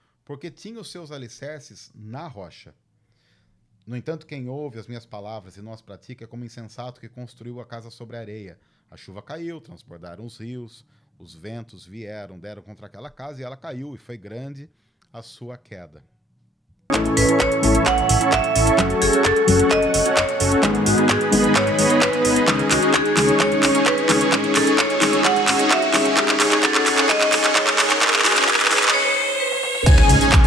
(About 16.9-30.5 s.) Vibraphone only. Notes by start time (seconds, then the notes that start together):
17.17 B4
17.40 C#5
17.86 F#5
18.32 E5
19.02 G#4
19.25 A4
19.71 D#5
20.17 C#5
20.86 F#4
21.09 G#4
21.56 C#5
22.02 B4
22.71 F#4
22.94 G#4
23.40 C#5
23.86 B4
24.55 A4
24.78 C#5
25.25 F#5
25.71 E5
26.40 G#4
26.63 A4
27.09 D#5
27.56 C#5
28.25 F#4
28.48 G#4
28.94 C#5
29.40 B4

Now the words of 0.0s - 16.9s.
porque tinha os seus alicerces na rocha. No entanto, quem ouve as minhas palavras e não as pratica é como insensato que construiu a casa sobre a areia. A chuva caiu, transbordaram os rios, os ventos vieram, deram contra aquela casa e ela caiu, e foi grande a sua queda.